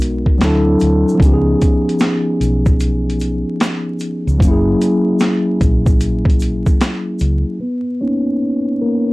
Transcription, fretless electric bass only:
0.00 0.23 B1 medium
0.42 0.75 D2 medium
0.82 1.03 D2 medium
1.20 1.54 C#2 medium
2.40 3.42 B1 medium
4.27 4.39 C#2 medium
4.40 4.74 F#1 medium
5.61 6.63 A#1 medium
7.21 7.43 C#2 medium

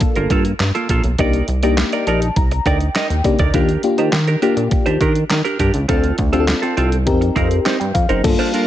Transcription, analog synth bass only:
0.16 0.28 G1 loud
0.30 0.54 G2 loud
0.60 0.72 G2 loud
0.89 1.01 A#1 medium
1.04 1.16 B1 medium
1.19 1.42 C2 loud
1.48 1.83 C2 loud
2.07 2.30 A#1 medium
2.37 2.60 C2 medium
2.66 2.89 D2 loud
3.10 3.22 D#2 medium
3.25 3.36 C#2 medium
3.39 3.51 D2 medium
3.54 3.77 D#2 loud
3.98 4.10 D#3 medium
4.12 4.36 D#3 loud
4.57 4.68 A#2 loud
4.86 4.98 D#2 medium
5.01 5.24 D#3 loud
5.30 5.42 D#3 loud
5.59 5.71 G2 medium
5.74 5.86 C#2 loud
5.89 6.13 D2 loud
6.18 6.54 D2 loud
6.77 7.08 C2 medium
7.07 7.30 F2 medium
7.36 7.60 F2 loud
7.80 7.92 G2 loud
7.95 8.07 F2 medium
8.10 8.22 F#1 medium
8.24 8.36 G1 loud

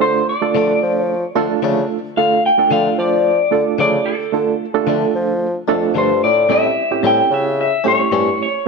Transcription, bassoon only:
0.01 0.23 D3 medium
0.43 0.49 D3 soft
0.56 0.77 D3 medium
0.83 1.25 F3 medium
1.36 1.48 D3 medium
1.63 1.85 C#3 medium
2.18 2.39 D3 medium
2.59 2.65 D3 soft
2.72 2.93 D3 medium
2.98 3.41 F3 loud
3.53 3.64 D3 loud
3.80 4.01 C#3 medium
4.33 4.55 D3 medium
4.76 4.82 D3 soft
4.88 5.09 D3 medium
5.15 5.58 F3 medium
5.69 5.93 F2 medium
5.96 6.20 G2 medium
6.24 6.48 A2 medium
6.49 6.71 A2 medium
6.91 6.97 A2 soft
7.03 7.25 A2 medium
7.30 7.73 C#3 loud
7.85 7.96 A2 medium
8.11 8.33 G2 medium

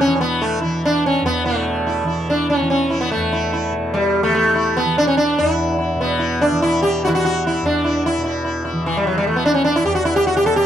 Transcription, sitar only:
0.01 0.14 C#4 medium
0.15 0.20 C#4 medium
0.21 0.42 B3 medium
0.42 0.61 A3 medium
0.61 0.81 E4 soft
0.85 1.06 D4 medium
1.06 1.25 C#4 medium
1.26 1.45 B3 medium
1.45 2.04 A3 medium
1.45 1.64 E4 soft
1.87 2.06 E4 soft
2.07 2.27 E4 soft
2.30 2.49 D4 medium
2.50 2.69 C#4 medium
2.70 3.00 C#4 medium
2.90 3.10 E4 soft
3.01 3.11 B3 medium
3.12 3.97 A3 medium
3.33 3.52 E4 soft
3.53 3.72 E4 soft
3.94 4.23 G3 medium
4.23 4.33 A3 medium
4.35 4.77 A3 medium
4.56 4.75 E4 soft
4.77 4.98 B3 medium
4.98 5.07 D4 medium
5.07 5.17 C#4 medium
5.17 5.39 D4 medium
5.39 5.76 E4 medium
5.78 5.98 E4 soft
6.01 6.42 B3 medium
6.19 6.38 E4 soft
6.41 6.62 D4 medium
6.62 6.82 E4 medium
6.83 7.03 G4 medium
7.05 7.12 E4 medium
7.05 7.08 F#4 medium
7.15 7.24 F#4 medium
7.25 7.42 F#4 medium
7.47 7.63 E4 medium
7.66 8.05 D4 medium
7.84 8.02 E4 soft
8.06 8.23 E4 medium
8.24 8.42 E4 soft
8.45 8.62 E4 soft
8.65 8.83 E4 soft
8.86 8.95 E3 medium
8.97 9.05 G3 medium
9.07 9.15 F#3 medium
9.18 9.26 G3 medium
9.27 9.35 A3 medium
9.36 9.45 B3 medium
9.46 9.54 D4 medium
9.54 9.63 C#4 medium
9.65 9.74 D4 medium
9.76 9.85 E4 medium
9.86 9.94 G4 medium
9.95 10.04 F#4 medium
10.05 10.15 E4 medium
10.16 10.25 G4 medium
10.27 10.35 F#4 medium
10.37 10.45 G4 medium
10.46 10.55 A4 medium
10.56 10.65 G4 medium

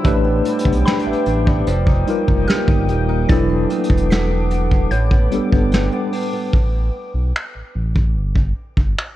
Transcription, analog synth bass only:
0.05 0.42 A1 loud
0.65 0.84 B1 loud
1.06 1.15 A1 soft
1.27 1.64 A1 loud
1.67 2.04 F1 loud
2.28 2.47 F1 medium
2.68 2.90 G1 medium
2.89 3.26 D#1 loud
3.29 3.66 E1 loud
3.90 4.87 E1 medium
4.91 5.28 A1 loud
5.32 5.40 G1 soft
5.53 5.89 G1 medium
6.53 6.91 A1 loud
7.14 7.33 B1 medium
7.55 7.63 A1 soft
7.75 8.17 A1 medium
8.16 8.53 G1 medium
8.77 8.95 G1 medium

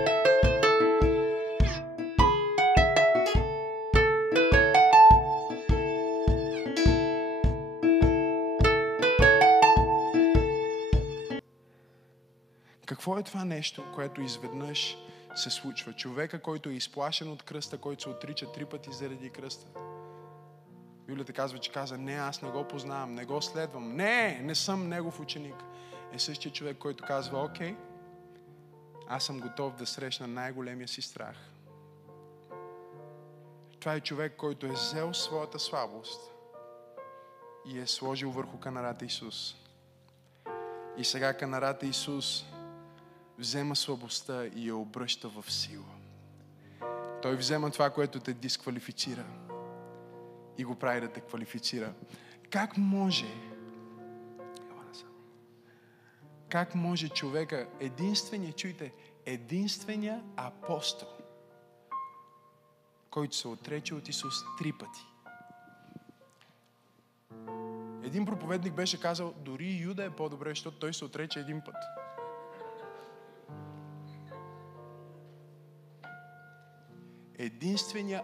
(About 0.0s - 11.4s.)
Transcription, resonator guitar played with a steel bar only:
0.06 0.25 E5 medium
0.25 0.43 C5 medium
0.44 0.63 C5 medium
0.63 1.77 A4 loud
2.19 2.57 B5 medium
2.58 2.77 F#5 medium
2.77 2.95 E5 medium
2.96 3.35 E5 medium
3.95 4.33 A4 medium
4.36 4.54 B4 medium
4.53 4.72 C#5 medium
4.74 4.92 F#5 medium
4.93 6.63 A5 medium
8.64 9.00 A4 medium
9.02 9.20 B4 medium
9.22 9.40 C#5 medium
9.41 9.59 F#5 medium
9.62 11.31 A5 medium

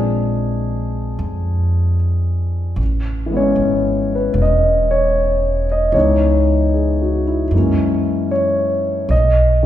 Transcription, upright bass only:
0.00 1.15 A#1 medium
1.19 2.73 F2 medium
2.76 3.52 A1 medium
3.56 4.31 G#1 medium
4.34 5.89 E1 medium
5.92 7.48 C#2 medium
7.51 9.07 F#2 medium
9.09 9.65 B1 medium

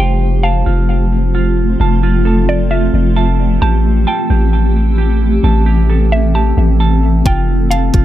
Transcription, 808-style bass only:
0.00 0.64 F1 loud
0.67 1.76 F1 loud
1.80 2.90 F1 loud
2.94 3.59 F1 loud
3.62 4.06 A1 loud
4.30 5.40 A1 loud
5.44 6.53 A1 loud
6.57 7.23 A1 loud
7.26 7.91 F1 loud
7.94 8.04 F1 loud

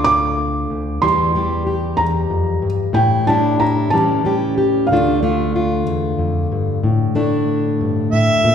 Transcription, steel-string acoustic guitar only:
0.00 0.69 D2 medium
0.00 0.98 A3 soft
0.00 0.99 D4 soft
0.00 0.99 F4 soft
0.70 1.02 D2 soft
1.02 1.97 E2 medium
1.02 2.92 E3 soft
1.02 1.35 G3 medium
1.02 1.36 G4 medium
1.35 3.26 G3 soft
1.35 1.66 G4 soft
1.67 2.92 G4 medium
1.98 2.30 E2 soft
2.30 2.62 F2 medium
2.62 2.95 G2 soft
2.93 3.91 A2 medium
2.93 3.27 E4 medium
3.27 3.92 G3 soft
3.27 3.89 D4 medium
3.27 3.58 E4 medium
3.60 3.92 E4 medium
3.92 4.89 A2 medium
3.92 4.85 E3 soft
3.92 4.24 G3 soft
3.92 4.24 C#4 soft
3.92 4.25 G4 medium
4.25 4.89 G3 medium
4.25 4.86 C#4 soft
4.25 4.57 G4 medium
4.58 4.86 G4 medium
4.91 5.87 D2 medium
4.91 8.54 D3 medium
4.91 5.21 A3 soft
4.91 5.22 D4 medium
4.91 5.23 F4 medium
5.23 6.79 A3 medium
5.23 6.80 D4 soft
5.23 5.55 F4 soft
5.56 6.80 F4 medium
5.87 6.18 E2 soft
6.19 6.51 F2 medium
6.52 6.83 G2 soft
6.83 8.12 A2 medium
7.15 8.54 A3 medium
7.15 8.54 D4 soft
7.15 8.54 E4 soft
7.81 8.12 G2 soft
8.13 8.44 A2 medium
8.44 8.54 A#2 medium

